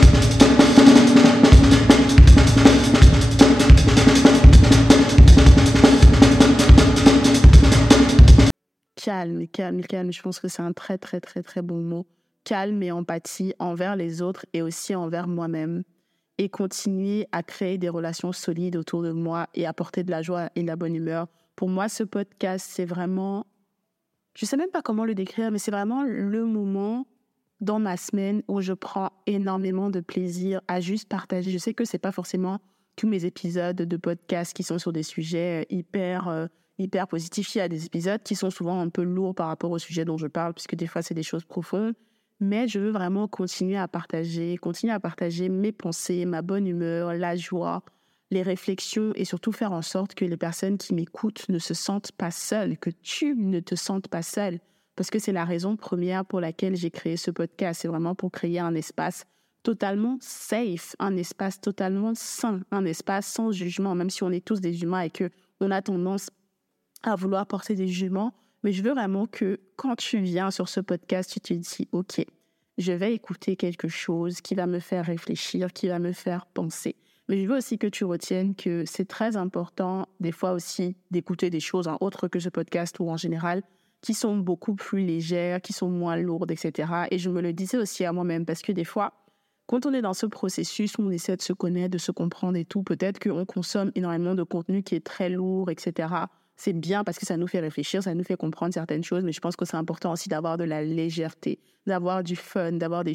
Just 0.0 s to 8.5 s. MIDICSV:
0, 0, Header, 1, 2, 480
1, 0, Start_track
1, 0, Tempo, 375000
1, 37, Time_signature, 4, 2, 24, 8
1, 10885, End_track
2, 0, Start_track
2, 0, Title_t, "Drums"
2, 33, Note_on_c, 9, 36, 100
2, 35, Note_on_c, 9, 42, 95
2, 161, Note_off_c, 9, 36, 0
2, 163, Note_off_c, 9, 42, 0
2, 169, Note_on_c, 9, 38, 42
2, 281, Note_on_c, 9, 42, 67
2, 297, Note_off_c, 9, 38, 0
2, 397, Note_off_c, 9, 42, 0
2, 397, Note_on_c, 9, 42, 46
2, 509, Note_off_c, 9, 42, 0
2, 509, Note_on_c, 9, 42, 88
2, 526, Note_on_c, 9, 38, 107
2, 637, Note_off_c, 9, 42, 0
2, 654, Note_off_c, 9, 38, 0
2, 758, Note_on_c, 9, 38, 115
2, 759, Note_on_c, 9, 46, 77
2, 886, Note_off_c, 9, 38, 0
2, 887, Note_off_c, 9, 46, 0
2, 980, Note_on_c, 9, 42, 71
2, 992, Note_on_c, 9, 38, 111
2, 1106, Note_off_c, 9, 42, 0
2, 1106, Note_on_c, 9, 42, 85
2, 1118, Note_off_c, 9, 38, 0
2, 1118, Note_on_c, 9, 38, 114
2, 1222, Note_off_c, 9, 42, 0
2, 1222, Note_on_c, 9, 42, 80
2, 1224, Note_off_c, 9, 38, 0
2, 1224, Note_on_c, 9, 38, 117
2, 1350, Note_off_c, 9, 42, 0
2, 1352, Note_off_c, 9, 38, 0
2, 1370, Note_on_c, 9, 42, 66
2, 1478, Note_on_c, 9, 38, 64
2, 1498, Note_off_c, 9, 42, 0
2, 1589, Note_off_c, 9, 38, 0
2, 1589, Note_on_c, 9, 38, 60
2, 1717, Note_off_c, 9, 38, 0
2, 1835, Note_on_c, 9, 38, 77
2, 1947, Note_on_c, 9, 36, 98
2, 1957, Note_on_c, 9, 42, 80
2, 1963, Note_off_c, 9, 38, 0
2, 2075, Note_off_c, 9, 36, 0
2, 2078, Note_on_c, 9, 38, 43
2, 2085, Note_off_c, 9, 42, 0
2, 2191, Note_on_c, 9, 42, 71
2, 2199, Note_off_c, 9, 38, 0
2, 2199, Note_on_c, 9, 38, 44
2, 2319, Note_off_c, 9, 42, 0
2, 2327, Note_off_c, 9, 38, 0
2, 2426, Note_on_c, 9, 38, 115
2, 2439, Note_on_c, 9, 42, 85
2, 2554, Note_off_c, 9, 38, 0
2, 2562, Note_on_c, 9, 38, 34
2, 2567, Note_off_c, 9, 42, 0
2, 2677, Note_on_c, 9, 42, 68
2, 2690, Note_off_c, 9, 38, 0
2, 2790, Note_on_c, 9, 36, 99
2, 2805, Note_off_c, 9, 42, 0
2, 2910, Note_on_c, 9, 42, 84
2, 2912, Note_off_c, 9, 36, 0
2, 2912, Note_on_c, 9, 36, 114
2, 3028, Note_on_c, 9, 38, 55
2, 3038, Note_off_c, 9, 42, 0
2, 3040, Note_off_c, 9, 36, 0
2, 3156, Note_off_c, 9, 38, 0
2, 3161, Note_on_c, 9, 42, 67
2, 3281, Note_on_c, 9, 38, 37
2, 3289, Note_off_c, 9, 42, 0
2, 3392, Note_on_c, 9, 46, 86
2, 3397, Note_off_c, 9, 38, 0
2, 3397, Note_on_c, 9, 38, 114
2, 3520, Note_off_c, 9, 46, 0
2, 3525, Note_off_c, 9, 38, 0
2, 3631, Note_on_c, 9, 42, 65
2, 3758, Note_on_c, 9, 38, 48
2, 3759, Note_off_c, 9, 42, 0
2, 3863, Note_on_c, 9, 36, 102
2, 3871, Note_on_c, 9, 42, 93
2, 3886, Note_off_c, 9, 38, 0
2, 3991, Note_off_c, 9, 36, 0
2, 3999, Note_off_c, 9, 42, 0
2, 3999, Note_on_c, 9, 38, 38
2, 4112, Note_on_c, 9, 42, 65
2, 4127, Note_off_c, 9, 38, 0
2, 4239, Note_off_c, 9, 42, 0
2, 4239, Note_on_c, 9, 42, 43
2, 4339, Note_off_c, 9, 42, 0
2, 4339, Note_on_c, 9, 42, 84
2, 4364, Note_on_c, 9, 38, 121
2, 4467, Note_off_c, 9, 42, 0
2, 4492, Note_off_c, 9, 38, 0
2, 4602, Note_on_c, 9, 42, 68
2, 4605, Note_on_c, 9, 38, 45
2, 4730, Note_off_c, 9, 42, 0
2, 4732, Note_on_c, 9, 36, 103
2, 4733, Note_off_c, 9, 38, 0
2, 4830, Note_on_c, 9, 42, 87
2, 4860, Note_off_c, 9, 36, 0
2, 4953, Note_on_c, 9, 38, 43
2, 4958, Note_off_c, 9, 42, 0
2, 5078, Note_on_c, 9, 42, 71
2, 5081, Note_off_c, 9, 38, 0
2, 5082, Note_on_c, 9, 38, 54
2, 5206, Note_off_c, 9, 42, 0
2, 5209, Note_off_c, 9, 38, 0
2, 5209, Note_on_c, 9, 38, 57
2, 5316, Note_on_c, 9, 42, 90
2, 5337, Note_off_c, 9, 38, 0
2, 5439, Note_on_c, 9, 38, 108
2, 5444, Note_off_c, 9, 42, 0
2, 5565, Note_on_c, 9, 42, 62
2, 5567, Note_off_c, 9, 38, 0
2, 5683, Note_on_c, 9, 36, 85
2, 5693, Note_off_c, 9, 42, 0
2, 5796, Note_off_c, 9, 36, 0
2, 5796, Note_on_c, 9, 36, 106
2, 5801, Note_on_c, 9, 42, 99
2, 5921, Note_on_c, 9, 38, 45
2, 5924, Note_off_c, 9, 36, 0
2, 5929, Note_off_c, 9, 42, 0
2, 6025, Note_off_c, 9, 38, 0
2, 6025, Note_on_c, 9, 38, 49
2, 6042, Note_on_c, 9, 42, 66
2, 6153, Note_off_c, 9, 38, 0
2, 6170, Note_off_c, 9, 42, 0
2, 6273, Note_on_c, 9, 38, 124
2, 6273, Note_on_c, 9, 42, 97
2, 6398, Note_off_c, 9, 38, 0
2, 6398, Note_on_c, 9, 38, 37
2, 6401, Note_off_c, 9, 42, 0
2, 6517, Note_on_c, 9, 42, 70
2, 6526, Note_off_c, 9, 38, 0
2, 6634, Note_on_c, 9, 36, 109
2, 6645, Note_off_c, 9, 42, 0
2, 6755, Note_off_c, 9, 36, 0
2, 6755, Note_on_c, 9, 36, 112
2, 6755, Note_on_c, 9, 42, 88
2, 6874, Note_on_c, 9, 38, 59
2, 6883, Note_off_c, 9, 36, 0
2, 6883, Note_off_c, 9, 42, 0
2, 6993, Note_on_c, 9, 36, 97
2, 6996, Note_on_c, 9, 42, 78
2, 7002, Note_off_c, 9, 38, 0
2, 7121, Note_off_c, 9, 36, 0
2, 7124, Note_off_c, 9, 42, 0
2, 7126, Note_on_c, 9, 38, 50
2, 7243, Note_on_c, 9, 42, 67
2, 7254, Note_off_c, 9, 38, 0
2, 7352, Note_on_c, 9, 38, 37
2, 7371, Note_off_c, 9, 42, 0
2, 7471, Note_off_c, 9, 38, 0
2, 7471, Note_on_c, 9, 38, 112
2, 7473, Note_on_c, 9, 46, 70
2, 7599, Note_off_c, 9, 38, 0
2, 7601, Note_off_c, 9, 46, 0
2, 7711, Note_on_c, 9, 42, 85
2, 7713, Note_on_c, 9, 36, 109
2, 7837, Note_on_c, 9, 38, 41
2, 7839, Note_off_c, 9, 42, 0
2, 7841, Note_off_c, 9, 36, 0
2, 7959, Note_off_c, 9, 38, 0
2, 7959, Note_on_c, 9, 38, 102
2, 7965, Note_on_c, 9, 42, 87
2, 8082, Note_off_c, 9, 42, 0
2, 8082, Note_on_c, 9, 42, 45
2, 8087, Note_off_c, 9, 38, 0
2, 8197, Note_on_c, 9, 38, 112
2, 8198, Note_off_c, 9, 42, 0
2, 8198, Note_on_c, 9, 42, 84
2, 8325, Note_off_c, 9, 38, 0
2, 8326, Note_off_c, 9, 42, 0
2, 8434, Note_on_c, 9, 42, 70
2, 8437, Note_on_c, 9, 38, 49
2, 8562, Note_off_c, 9, 42, 0
2, 8565, Note_off_c, 9, 38, 0
2, 8566, Note_on_c, 9, 36, 91
2, 8674, Note_on_c, 9, 38, 100
2, 8675, Note_on_c, 9, 42, 79
2, 8694, Note_off_c, 9, 36, 0
2, 8802, Note_off_c, 9, 38, 0
2, 8803, Note_off_c, 9, 42, 0
2, 8912, Note_on_c, 9, 42, 58
2, 8916, Note_on_c, 9, 38, 37
2, 9035, Note_off_c, 9, 42, 0
2, 9035, Note_on_c, 9, 42, 82
2, 9042, Note_off_c, 9, 38, 0
2, 9042, Note_on_c, 9, 38, 112
2, 9163, Note_off_c, 9, 42, 0
2, 9170, Note_off_c, 9, 38, 0
2, 9271, Note_on_c, 9, 42, 66
2, 9280, Note_on_c, 9, 38, 39
2, 9399, Note_off_c, 9, 42, 0
2, 9401, Note_on_c, 9, 42, 66
2, 9408, Note_off_c, 9, 38, 0
2, 9523, Note_on_c, 9, 36, 87
2, 9529, Note_off_c, 9, 42, 0
2, 9642, Note_off_c, 9, 36, 0
2, 9642, Note_on_c, 9, 36, 114
2, 9644, Note_on_c, 9, 42, 82
2, 9759, Note_on_c, 9, 38, 47
2, 9770, Note_off_c, 9, 36, 0
2, 9772, Note_off_c, 9, 42, 0
2, 9878, Note_off_c, 9, 38, 0
2, 9878, Note_on_c, 9, 38, 49
2, 9878, Note_on_c, 9, 42, 67
2, 10006, Note_off_c, 9, 38, 0
2, 10006, Note_off_c, 9, 42, 0
2, 10117, Note_on_c, 9, 42, 98
2, 10121, Note_on_c, 9, 38, 124
2, 10243, Note_off_c, 9, 38, 0
2, 10243, Note_on_c, 9, 38, 38
2, 10245, Note_off_c, 9, 42, 0
2, 10354, Note_on_c, 9, 42, 70
2, 10371, Note_off_c, 9, 38, 0
2, 10481, Note_on_c, 9, 36, 101
2, 10482, Note_off_c, 9, 42, 0
2, 10595, Note_on_c, 9, 42, 88
2, 10597, Note_off_c, 9, 36, 0
2, 10597, Note_on_c, 9, 36, 105
2, 10723, Note_off_c, 9, 42, 0
2, 10725, Note_off_c, 9, 36, 0
2, 10730, Note_on_c, 9, 38, 60
2, 10834, Note_on_c, 9, 42, 72
2, 10858, Note_off_c, 9, 38, 0
2, 10885, Note_off_c, 9, 42, 0
2, 10885, End_track
0, 0, End_of_file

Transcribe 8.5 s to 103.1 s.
Calme, calme, calme. Je pense que c'est un très, très, très, très bon mot. Calme et empathie envers les autres et aussi envers moi-même. Et continuer à créer des relations solides autour de moi et apporter de la joie et de la bonne humeur. Pour moi, ce podcast, c'est vraiment, je sais même pas comment le décrire, mais c'est vraiment le moment dans ma semaine où je prends énormément de plaisir à juste partager. Je sais que c'est pas forcément tous mes épisodes de podcast qui sont sur des sujets euh, hyper euh, hyper positifs. Il y a des épisodes qui sont souvent un peu lourds par rapport au sujet dont je parle, puisque des fois c'est des choses profondes. Mais je veux vraiment continuer à partager, continuer à partager mes pensées, ma bonne humeur, la joie, les réflexions et surtout faire en sorte que les personnes qui m'écoutent ne se sentent pas seules, que tu ne te sentes pas seule parce que c'est la raison première pour laquelle j'ai créé ce podcast. C'est vraiment pour créer un espace totalement safe, un espace totalement sain, un espace sans jugement, même si on est tous des humains et que on a tendance à vouloir porter des jugements. Mais je veux vraiment que quand tu viens sur ce podcast, tu te dis, OK, je vais écouter quelque chose qui va me faire réfléchir, qui va me faire penser. Mais je veux aussi que tu retiennes que c'est très important, des fois aussi, d'écouter des choses en autre que ce podcast ou en général, qui sont beaucoup plus légères, qui sont moins lourdes, etc. Et je me le disais aussi à moi-même parce que des fois, quand on est dans ce processus où on essaie de se connaître, de se comprendre et tout, peut-être qu'on consomme énormément de contenu qui est très lourd, etc. C'est bien parce que ça nous fait réfléchir, ça nous fait comprendre certaines choses, mais je pense que c'est important aussi d'avoir de la légèreté, d'avoir du fun, d'avoir des